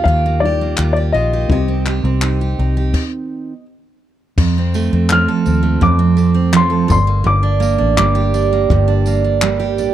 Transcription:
Already playing: G3 A#3 F4
0.04 D#2 D#3 F5, kick
0.09 G4
0.26 A#3
0.40 G3 D#4 F4 D5
0.45 G4
0.61 A#3
0.77 D#2 F4, clap
0.93 G4 D5
1.12 A#1 F4 D#5
1.33 G4
1.48 C2 C3 C4 G4 D#5, kick
1.52 G4
1.68 C4
1.86 G4, clap
2.04 C2 C4
2.22 D#4, clap
2.41 G4
2.59 C2 D#4
2.77 G4
2.94 kick, crash
4.38 F2, kick, crash
4.58 C4
4.74 A3, tambourine
4.93 F2 C4
5.09 F3 F6, clap
5.28 A4
5.46 D#2 C4, tambourine
5.63 A3
5.81 F2 D6, kick
5.99 C4
6.17 A3, tambourine
6.34 C4
6.53 F3, clap
6.57 C6
6.70 A4
6.88 G1 G2 C6, kick, tambourine
7.07 A#3
7.24 G1 G2 D6
7.43 D4
7.60 A#3, tambourine
7.78 A1 D4
7.97 G1 G3 D6, clap
8.15 G4
8.34 D4, tambourine
8.53 A#3
8.70 G1 G2, kick
8.88 D4
9.06 A#3, tambourine
9.24 D4
9.42 G3, clap
9.60 G4
9.78 A1 D4, tambourine

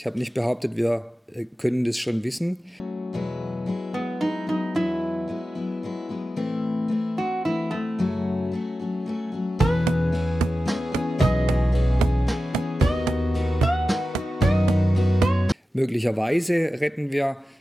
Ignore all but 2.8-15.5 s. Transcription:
Already playing: F#3 A3 C#4 F#4
3.13 E2 B2 F#3 G#3 B3 E4
3.66 F#3 G#3 B3 E4
3.93 F#3 G#3 B3 E4
4.21 F#3 G#3 B3 D#4 E4
4.47 F#3 G#3 B3 D#4 E4
4.75 E2 B2 F#3 G#3 B3 E4
5.28 F#3 G#3 B3 E4
5.55 F#3 G#3 B3 E4
5.83 F#3 G#3 B3 E4
6.09 F#3 G#3 B3 E4
6.36 A2 E3 A3 C4 E4
6.88 E3 A3 C4 E4
7.17 A3 C4 E4 F#4
7.45 E3 A3 C4 E4
7.71 A3 C4 E4
7.98 F#2 C#3 F#3 A3 C#4 F#4
8.52 F#3 A3 C#4 F#4
8.80 F#3 A3 C#4 F#4
9.06 F#3 A3 C#4 F#4
9.32 F#3 A3 C#4 F#4
9.59 E2 B2 E3 B3 C#4 G#4 B4, cajon bass, kick, ride
9.74 cajon slap
9.87 cajon slap
10.12 E3 B3 C#4 G#4, ride
10.41 cajon bass, cajon slap
10.65 E3 B3 C#4 G#4, snare, ride
10.92 E3 B3 C#4 G#4, cajon slap
11.18 B1 E2 B2 E3 B3 C#4 G#4 D#5, kick, cajon bass, ride
11.35 cajon slap
11.48 cajon slap, ride
11.72 E3 B3 C#4 G#4, ride
11.99 E3 B3 C#4 G#4, cajon bass, cajon slap
12.27 E3 B3 C#4 G#4, snare, ride
12.53 E3 B3 C#4 G#4, cajon slap
12.80 D#2 D#3 B3 D#4 F#4 D#5, cajon bass, kick, ride
12.94 cajon slap
13.07 cajon slap
13.34 D#3 B3 D#4 F#4, ride
13.61 B3 D#4 F#4 F#5, cajon bass
13.88 D#3 B3 D#4 F#4, snare, ride
14.15 B3 D#4 F#4, cajon slap
14.41 F#2 D#3 B3 D#4 F#4 D#5, kick, cajon bass, ride
14.68 cajon slap, ride
14.82 cajon slap
14.95 D#3 B3 D#4 F#4, ride
15.22 B3 D#4 F#4 C#5, cajon bass, cajon slap
15.49 B1 D#3, snare, ride

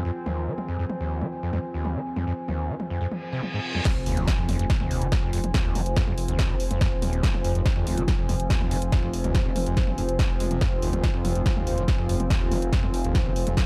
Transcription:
Already playing: F3 C4 F4 C5 G#5
0.05 F2
0.26 D#2, mid tom
0.47 F3
0.58 mid tom
0.68 F2
0.79 F2
0.90 mid tom
1.00 D#2
1.21 F3, mid tom
1.43 F2
1.53 F2, mid tom
1.74 D#2
1.85 mid tom
1.95 F3
2.16 F2, mid tom
2.27 F2
2.48 D#2, mid tom
2.69 F3
2.80 mid tom
2.90 F2
3.01 F2, reverse cymbal
3.12 mid tom
3.33 C3
3.43 mid tom
3.54 G#2
3.75 F2, mid tom
3.85 F2 F3 C4, kick, snare, closed hi-hat, mid tom, crash, impact
3.96 F1
4.06 F1 D#2, open hi-hat
4.17 F1, closed hi-hat, mid tom
4.28 F3, kick, snare, closed hi-hat
4.38 F2
4.49 F1 F2, open hi-hat, mid tom
4.59 F1 F2, closed hi-hat
4.70 kick, snare, closed hi-hat
4.80 F1 D#2, mid tom
4.91 F1, open hi-hat
5.02 F1 F3, closed hi-hat
5.12 kick, snare, closed hi-hat, mid tom
5.23 F1 F2
5.33 F1 F2, open hi-hat
5.44 F1, closed hi-hat, mid tom
5.54 D#2, kick, snare, closed hi-hat
5.65 F1
5.75 F1 F3, open hi-hat, mid tom
5.86 F1, closed hi-hat
5.96 F2, kick, snare, closed hi-hat
6.07 F1 F2, mid tom
6.18 F1, open hi-hat
6.28 F1 D#2, closed hi-hat
6.39 kick, snare, closed hi-hat, mid tom
6.50 G1 F3
6.60 F1, open hi-hat
6.71 F1 F2, closed hi-hat, mid tom
6.81 F2, kick, snare, closed hi-hat
6.92 D#1
7.02 D#1 D#2, open hi-hat, mid tom
7.13 D#1, closed hi-hat
7.23 F3, kick, snare, closed hi-hat
7.34 F1, mid tom
7.44 F1 F2, open hi-hat
7.55 F1 F2, closed hi-hat
7.66 kick, snare, closed hi-hat, mid tom
7.76 D#2 F2
7.87 F1, open hi-hat
7.97 F1 F3, closed hi-hat, mid tom
8.08 kick, snare, closed hi-hat
8.19 F1 F2
8.29 F1 F2, open hi-hat, mid tom
8.40 F1, closed hi-hat
8.50 D#2, kick, snare, closed hi-hat
8.61 F1, mid tom
8.71 F1 F3, open hi-hat
8.82 F1, closed hi-hat
8.92 F2, kick, snare, closed hi-hat, mid tom
9.03 F1 F2
9.13 F1, open hi-hat
9.24 F1 D#2, closed hi-hat, mid tom
9.35 kick, snare, closed hi-hat
9.45 F1 F3
9.56 F1, open hi-hat, mid tom
9.66 F1 F2, closed hi-hat
9.77 kick, snare, closed hi-hat
9.88 G1, mid tom
9.98 F1 F2, open hi-hat
10.09 F1, closed hi-hat
10.19 F2, kick, snare, closed hi-hat, mid tom
10.30 F1
10.40 F1 G#3, open hi-hat
10.51 F1 C3, closed hi-hat, mid tom
10.61 F2, kick, snare, closed hi-hat, mid tom
10.72 F1
10.82 F1 D#2, open hi-hat
10.93 F1, closed hi-hat, mid tom
11.04 F3, kick, snare, closed hi-hat
11.14 F2
11.25 F1 F2, open hi-hat, mid tom
11.35 F1 F2, closed hi-hat
11.46 kick, snare, closed hi-hat
11.56 F1 D#2, mid tom
11.67 F1, open hi-hat
11.78 F1 F3, closed hi-hat
11.88 kick, snare, closed hi-hat, mid tom
11.99 F1 F2
12.09 F1 F2, open hi-hat
12.20 F1, closed hi-hat, mid tom
12.30 D#2, kick, snare, closed hi-hat
12.41 F1
12.52 F1 F3, open hi-hat, mid tom
12.62 F1, closed hi-hat
12.73 F2, kick, snare, closed hi-hat
12.83 F1 F2, mid tom
12.94 F1, open hi-hat
13.04 F1 D#2, closed hi-hat
13.15 kick, snare, closed hi-hat, mid tom
13.26 G1 F3
13.36 F1, open hi-hat
13.47 F1 F2, closed hi-hat, mid tom
13.57 F2, kick, snare, closed hi-hat

